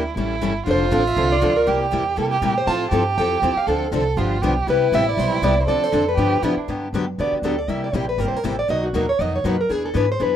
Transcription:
Already playing: upright bass D2, violin E4
0.16 upright bass A1, steel-string acoustic guitar E3 G3 C#4 E4 A4, violin E4
0.42 upright bass G1, steel-string acoustic guitar E3 G3 C#4 E4 A4
0.66 upright bass F1, steel-string acoustic guitar D3 F3 C4 D4 A4, violin F4
0.71 steel-string acoustic guitar C5
0.92 upright bass A1, steel-string acoustic guitar D3 F3 C4 D4 A4 F5
1.07 steel-string acoustic guitar E5
1.16 upright bass C2, steel-string acoustic guitar D3 F3 C4 D4 A4
1.32 steel-string acoustic guitar D5
1.42 upright bass D2, steel-string acoustic guitar D3 F3 C4 D4 A4
1.56 steel-string acoustic guitar A#4
1.66 upright bass C2, steel-string acoustic guitar C3 G3 A#3 E4 G4, violin G4
1.91 upright bass E2, steel-string acoustic guitar C3 G3 A#3 E4 G4
2.16 steel-string acoustic guitar C3 G3 A#3 E4 G4, upright bass C3, violin A4
2.31 violin G4
2.42 upright bass A#2, steel-string acoustic guitar C3 G3 A#3 E4 G4
2.58 steel-string acoustic guitar C5
2.67 upright bass A2, steel-string acoustic guitar F3 C4 E4 A4 A5, violin F4
2.91 upright bass G2, steel-string acoustic guitar F3 C4 E4 A4, violin G4
3.18 upright bass F2, steel-string acoustic guitar F3 C4 E4 A4 G5
3.42 upright bass E2, steel-string acoustic guitar F3 C4 E4 A4
3.56 steel-string acoustic guitar F5, muted upright bass stroke
3.67 upright bass D2, steel-string acoustic guitar D3 F3 C4 D4 A4, violin A4
3.91 upright bass C2, steel-string acoustic guitar D3 F3 C4 D4 A4, violin A4
4.17 upright bass G1, steel-string acoustic guitar D3 F3 B3 D4 G4, violin F4
4.42 upright bass B1, steel-string acoustic guitar D3 F3 B3 D4 G4, violin G4
4.67 upright bass C2, steel-string acoustic guitar C3 G3 B3 E4 G4 B4, violin E4
4.92 upright bass A1, steel-string acoustic guitar C3 G3 B3 E4 G4 E5
5.09 steel-string acoustic guitar D5
5.17 upright bass B1, steel-string acoustic guitar C3 G3 B3 E4 G4 C5
5.42 upright bass C2, steel-string acoustic guitar C3 G3 B3 E4 G4 D5
5.61 steel-string acoustic guitar C5
5.67 upright bass D2, steel-string acoustic guitar D3 F3 C4 D4 A4 D5, violin A4
5.84 steel-string acoustic guitar C5
5.92 upright bass F2, steel-string acoustic guitar D3 F3 C4 D4 A4
6.09 steel-string acoustic guitar B4
6.17 upright bass G2, steel-string acoustic guitar D3 F3 B3 D4 G4, violin G4
6.42 upright bass A2, steel-string acoustic guitar D3 F3 B3 D4 G4, violin E4
6.56 violin D4, muted upright bass stroke
6.68 upright bass G2, steel-string acoustic guitar D3 F#3 B3 D4 G4
6.93 upright bass F#2, steel-string acoustic guitar D3 F#3 B3 D4 G4
7.18 upright bass E2, steel-string acoustic guitar D3 F#3 B3 D4 G4 D5
7.32 steel-string acoustic guitar F#4, muted upright bass stroke
7.42 upright bass D2, steel-string acoustic guitar D3 F#3 B3 D4 G4 A4
7.59 steel-string acoustic guitar D5
7.68 upright bass C2, steel-string acoustic guitar C3 G3 A#3 E4 G4 E5
7.84 steel-string acoustic guitar D5
7.93 upright bass A#1, steel-string acoustic guitar C3 G3 A#3 E4 G4 C5
8.09 steel-string acoustic guitar B4
8.18 upright bass G1, steel-string acoustic guitar C3 G3 A#3 E4 G4 A#4
8.28 steel-string acoustic guitar C5
8.33 steel-string acoustic guitar A#4, muted upright bass stroke
8.44 upright bass A1, steel-string acoustic guitar C3 G3 A#3 E4 G4 A4
8.59 steel-string acoustic guitar D5
8.68 upright bass B1, steel-string acoustic guitar B2 D#3 F#3 A#3 B3 D#4 F#4 A#4 D#5
8.84 steel-string acoustic guitar F#4
8.93 upright bass D#2, steel-string acoustic guitar B2 D#3 F#3 A#3 B3 D#4 F#4 A#4
9.09 steel-string acoustic guitar C#5
9.19 upright bass F2, steel-string acoustic guitar B2 D#3 F#3 A#3 B3 D#4 F#4 A#4 D#5
9.36 steel-string acoustic guitar C#5
9.44 upright bass F#2, steel-string acoustic guitar B2 D#3 F#3 A#3 B3 D#4 F#4 A#4 B4
9.61 steel-string acoustic guitar A#4
9.69 upright bass E2, steel-string acoustic guitar E3 B3 D4 G#4 B4
9.85 steel-string acoustic guitar A4
9.95 upright bass G#2, steel-string acoustic guitar E3 B3 D4 G#4 B4
10.12 steel-string acoustic guitar C5
10.20 upright bass F#2, steel-string acoustic guitar E3 B3 D4 G#4 B4

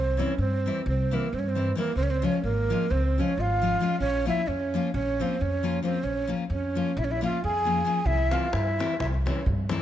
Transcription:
Already playing: upright bass C2, clarinet C4, ney C5
0.17 nylon-string guitar E3 G3 C4 E4, ney C#5
0.22 clarinet C#4
0.38 upright bass G2, clarinet C4, ney C5
0.66 nylon-string guitar E3 G3 C4 E4
0.86 upright bass C2, clarinet C4, ney C5
1.11 nylon-string guitar E3 G3 C4 E4, clarinet A#3, ney A#4
1.33 upright bass G2, clarinet C4, ney C5
1.39 clarinet C#4, ney C#5
1.48 clarinet C4, ney C5
1.55 nylon-string guitar E3 G3 C4 E4
1.75 nylon-string guitar E3 G3 C4 E4, clarinet A#3, ney A#4
1.96 upright bass C#2, clarinet C4, ney C5
2.02 clarinet C#4, ney C#5
2.10 clarinet C4, ney C5
2.22 nylon-string guitar F3 G#3 C#4 F4, clarinet C#4, ney C#5
2.43 upright bass G#1, clarinet A#3, ney A#4
2.70 nylon-string guitar F3 G#3 C#4 F4
2.91 upright bass C#2, clarinet C4, ney C5
3.18 nylon-string guitar F3 G#3 C#4 F4, clarinet C#4, ney C#5
3.38 upright bass G#1, clarinet F4, ney F5
3.62 nylon-string guitar F3 G#3 C#4 F4
3.81 nylon-string guitar F3 G#3 C#4 F4
4.00 upright bass A#1, clarinet C#4, ney C#5
4.25 nylon-string guitar F3 A#3 C#4 F4, clarinet E4, ney E5
4.47 upright bass F2, clarinet C#4, ney C#5
4.74 nylon-string guitar F3 A#3 C#4 F4
4.94 upright bass A#1, clarinet C#4, ney C#5
5.20 nylon-string guitar F3 A#3 C#4 F4, clarinet C4, ney C5
5.41 upright bass F2, clarinet C#4, ney C#5
5.63 nylon-string guitar F3 A#3 C#4 F4
5.83 nylon-string guitar F3 A#3 C#4 F4, clarinet C4, ney C5
6.03 upright bass A#1, clarinet C#4, ney C#5
6.27 nylon-string guitar F3 A#3 C#4 F4
6.50 upright bass F2, clarinet C#4, ney C#5
6.75 nylon-string guitar F3 A#3 C#4 F4
6.97 upright bass A#1, clarinet E4, ney E5
7.02 clarinet C#4, ney C#5
7.11 clarinet E4, ney E5
7.21 nylon-string guitar F3 A#3 C#4 F4, ney F5
7.27 clarinet F4
7.44 upright bass F2, clarinet G#4, ney G#5
7.65 nylon-string guitar F3 A#3 C#4 F4
7.85 nylon-string guitar F3 A#3 C#4 F4
8.05 upright bass C2, clarinet E4, ney E5, davul low
8.19 davul high
8.31 nylon-string guitar E3 G3 C4 E4, clarinet F4, ney F5, davul high
8.43 davul high
8.53 upright bass G2, clarinet E4, ney E5, davul high
8.67 davul high
8.79 nylon-string guitar E3 G3 C4 E4, davul high
8.98 upright bass C2, clarinet E4, ney E5, davul high, davul low
9.14 davul high
9.26 nylon-string guitar E3 G3 C4 E4, clarinet C#4, ney C#5, davul high
9.46 upright bass G2, davul low
9.69 nylon-string guitar E3 G3 C4 E4, davul high

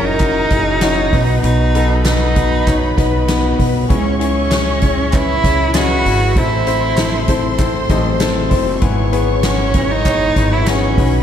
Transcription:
Already playing: upright bass F#1, upright piano C#3 C#4 E4 F#4 G#4 A#4, tonewheel organ E3 F#3 C#4 A#4, violin section A#4 A#5
0.04 cello D#4
0.19 upright piano C#4 E4 F#4 A#4, kick, clap, closed hi-hat
0.50 upright bass F#1, upright piano C#4 E4 F#4 G#4, kick, snare, closed hi-hat
0.81 upright piano C#4 E4 F#4 C#5, snare, clap, closed hi-hat
1.12 upright bass B1, upright piano B2 F#3 B3 D#4 F#4 B4, tonewheel organ B3 D#4, violin section B4 B5, kick, open hi-hat
1.43 upright bass B1, cello D#4, closed hi-hat
1.75 upright piano B3 D#4 F#4 A4, closed hi-hat
2.05 upright piano B3 D#4 F#4 A4, cello D#4, snare, clap, closed hi-hat
2.36 upright piano B3 D#4 F#4 B4, kick, closed hi-hat
2.67 upright piano B3 D#4 F#4 C#5, kick, clap, closed hi-hat
2.97 upright bass B1, upright piano B3 D#4 F#4 B4, kick, snare, closed hi-hat
3.28 upright piano B3 D#4 F#4 B4, snare, clap, closed hi-hat
3.59 upright bass B1, upright piano B3 D#4 F#4 B4, kick, open hi-hat
3.89 upright bass C#2, upright piano C#3 G#3 C#4 E4 G#4 C#5, tonewheel organ C#3 C#4 E4 G#4, violin section C#5 C#6, kick, closed hi-hat
3.93 cello C#4
4.20 upright piano C#4 E4 G#4 C#5, closed hi-hat
4.24 cello C#4
4.50 upright piano C#4 E4 G#4 C#5, snare, clap, closed hi-hat
4.82 upright piano C#4 E4 G#4 C#5, kick, closed hi-hat
5.12 upright piano C#4 E4 G#4 B4, cello E4, kick, clap, closed hi-hat
5.44 upright bass C#2, upright piano C#4 E4 G#4 C#5, violin section B4 B5, kick, snare, closed hi-hat
5.74 upright piano C#4 E4 G#4 D#5, cello F#4, snare, clap, closed hi-hat
6.05 upright bass G#1, upright piano C#4 E4 G#4 C#5, open hi-hat
6.36 upright bass A1, upright piano A2 E3 C4 E4 A4 C5, tonewheel organ E3 A3 C4, cello E4, violin section C5 C6, kick, closed hi-hat
6.67 upright piano C4 E4 A4 C5, closed hi-hat
6.97 upright piano C4 E4 A4 C5, snare, clap, closed hi-hat
7.28 upright piano C4 E4 A4 C5, kick, closed hi-hat
7.58 upright piano C4 E4 A4 C5, kick, clap, closed hi-hat
7.89 upright bass A1, upright piano C4 E4 A4 D#5, kick, snare, closed hi-hat
8.20 upright piano C4 E4 A4 C5, snare, clap, closed hi-hat
8.50 upright bass F#1, upright piano C4 E4 A4 C5, kick, open hi-hat
8.82 upright bass G#1, upright piano G#2 G#3 B3 E4 G#4 B4, tonewheel organ G#3 B3, violin section C#5 C#6, kick, closed hi-hat
9.12 upright piano B3 E4 G#4 B4, closed hi-hat
9.43 upright piano B3 E4 G#4 B4, cello C#4, snare, clap, closed hi-hat
9.74 upright piano B3 E4 G#4 B4, kick, closed hi-hat
9.91 cello D#4
10.05 upright piano B3 E4 G#4 C#5, kick, clap, closed hi-hat
10.36 upright bass G#1, upright piano B3 E4 G#4 B4, kick, snare, closed hi-hat
10.52 cello E4
10.67 upright piano B3 E4 G#4 C#5, cello C#4, snare, clap, closed hi-hat
10.97 upright bass B1, upright piano B2 F#3 C#4 D#4 F#4 B4, tonewheel organ D#3 B3 C#4, violin section B4 B5, kick, open hi-hat

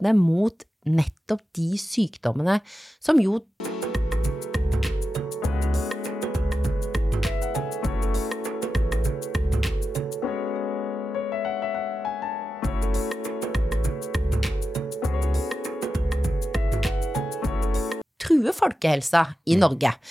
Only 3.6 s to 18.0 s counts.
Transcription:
Already playing: grand piano F#3 A3 C#4 E4 A4
3.64 high bongo, shaker
3.82 kalimba G#4 B4, low bongo, shaker
3.95 sub bass A1, kalimba G#4 B4, kick, cross-stick, low bongo, shaker
4.12 cross-stick, high bongo, shaker
4.24 low conga, shaker
4.42 shaker
4.54 sub bass C#2, kalimba F#4 A4, kick, cross-stick, shaker
4.72 mid tom, low bongo, shaker
4.84 kick, cross-stick, clap, high bongo, shaker
5.02 shaker
5.15 kalimba A4 C#5, low conga, shaker
5.32 shaker
5.42 sub bass C#2, grand piano G#3 B3 C#4 F4, low conga, shaker
5.47 grand piano B4
5.52 grand piano F#4
5.62 kalimba E4 G#4, shaker
5.74 kalimba A4 C#5, open hi-hat
5.91 cross-stick, shaker
6.04 high bongo, shaker
6.22 kalimba G#4 B4, low bongo, shaker
6.35 sub bass C#2, kalimba G#4 B4, kick, low bongo, shaker
6.52 cross-stick, high bongo, shaker
6.64 kick, low conga, shaker
6.82 shaker
6.95 sub bass G#1, kalimba E4 G#4, kick, cross-stick, shaker
7.12 mid tom, low bongo, shaker
7.24 kalimba G#4 B4, grand piano E5, kick, cross-stick, clap, high bongo, shaker
7.42 grand piano F#5, shaker
7.55 kalimba A4 C#5, grand piano G#5, low conga, shaker
7.72 shaker
7.82 sub bass F#1, grand piano A3 C#4 E4 F#4, kick, low conga, shaker
7.87 grand piano C#5
8.02 kalimba F#4 A4, shaker
8.14 kalimba A4 C#5, open hi-hat
8.31 cross-stick, shaker
8.45 high bongo, shaker
8.62 kalimba G#4 B4, low bongo, shaker
8.75 sub bass A1, kalimba G#4 B4, kick, cross-stick, low bongo, shaker
8.92 cross-stick, high bongo, shaker
9.05 low conga, shaker
9.22 shaker
9.35 sub bass C#2, kalimba F#4 A4, kick, cross-stick, shaker
9.52 mid tom, low bongo, shaker
9.65 kick, cross-stick, clap, high bongo, shaker
9.82 shaker
9.95 kalimba A4 C#5, low conga, shaker
10.12 shaker
10.22 grand piano G#3 B3 C#4 F#4
10.27 grand piano C#5
11.15 grand piano C#5
11.32 grand piano E5
11.45 grand piano F#5
11.62 grand piano E5
11.74 grand piano F#5
12.05 grand piano G#5
12.22 grand piano A5
12.62 sub bass F#1, grand piano A3 C#4 E4 F#4, kick, low conga, shaker
12.67 grand piano C#5
12.82 kalimba F#4 A4, shaker
12.94 kalimba A4 C#5, open hi-hat
13.11 cross-stick, shaker
13.24 high bongo, shaker
13.42 kalimba G#4 B4, low bongo, shaker
13.55 sub bass A1, kalimba G#4 B4, kick, cross-stick, low bongo, shaker
13.72 cross-stick, high bongo, shaker
13.84 low conga, shaker
14.02 shaker
14.14 sub bass C#2, kalimba F#4 A4, kick, cross-stick, shaker
14.32 mid tom, low bongo, shaker
14.44 kick, cross-stick, clap, high bongo, shaker
14.62 shaker
14.75 kalimba A4 C#5, low conga, shaker
14.92 shaker
15.02 sub bass C#2, grand piano B3 C#4 F#4 G#4, low conga, shaker
15.07 grand piano C5
15.14 grand piano C#5
15.22 kalimba E4 G#4, shaker
15.34 kalimba A4 C#5, open hi-hat
15.51 cross-stick, shaker
15.64 high bongo, shaker
15.82 kalimba G#4 B4, low bongo, shaker
15.95 sub bass C#2, kalimba G#4 B4, kick, low bongo, shaker
16.12 cross-stick, high bongo, shaker
16.24 kick, low conga, shaker
16.42 shaker
16.54 sub bass G#1, kalimba E4 G#4, grand piano E5, kick, cross-stick, shaker
16.72 mid tom, low bongo, shaker
16.84 kalimba G#4 B4, grand piano F#5, kick, cross-stick, clap, high bongo, shaker
17.02 shaker
17.15 kalimba A4 C#5, grand piano G#5, low conga, shaker
17.32 shaker
17.42 sub bass F#1, grand piano A3 C#4 E4 F#4, kick, low conga, shaker
17.47 grand piano C#5
17.62 kalimba F#4 A4, shaker
17.74 kalimba A4 C#5, open hi-hat
17.92 cross-stick, shaker

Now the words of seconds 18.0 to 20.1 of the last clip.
truer folkehelsa i Norge.